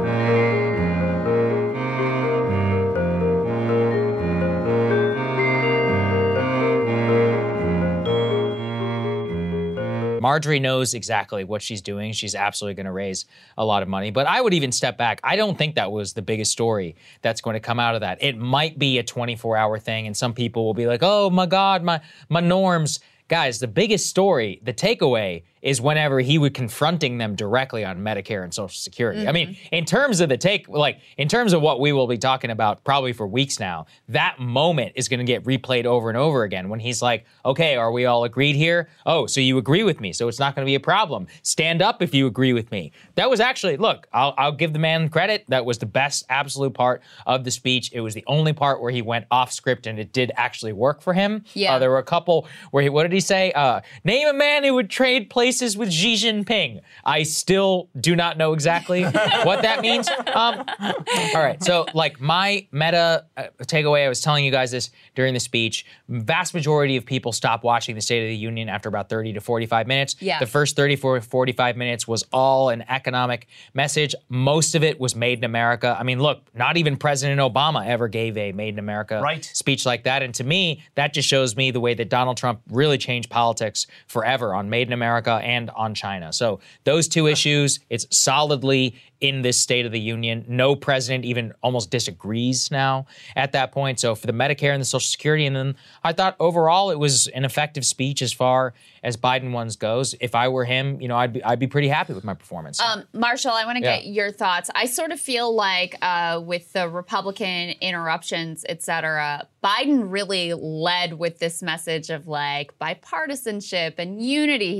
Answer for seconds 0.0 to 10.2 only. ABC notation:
X:1
M:7/8
L:1/16
Q:1/4=123
K:Bbdor
V:1 name="Crotales"
g' b' c''8- c''3 z | z12 z2 | z4 b'8 g'2- | g'2 c''2 f''8- f''2- |
f'' z8 z a''4- | a''2 z12 |]
V:2 name="Celesta"
B2 B2 A4 c2 B2 A2 | z2 G2 B4 B2 c2 B2- | B2 B2 A4 c2 B2 A2 | z2 G2 B4 B2 c2 B2- |
B2 B2 A4 c2 B2 A2 | z2 G2 A4 A2 c2 B2 |]
V:3 name="Harmonium" clef=bass
[B,,A,D]12- [B,,A,D]2 | [C,B,E]12- [C,B,E]2 | [B,,A,D]12- [B,,A,D]2 | [C,B,E]12- [C,B,E]2 |
[B,,A,D]12- [B,,A,D]2 | z12 z2 |]
V:4 name="Cello" clef=bass
B,,6 F,,4 B,,4 | C,6 G,,4 F,,4 | B,,6 F,,4 B,,4 | C,6 G,,4 C,4 |
B,,6 F,,4 B,,4 | B,,6 F,,4 B,,4 |]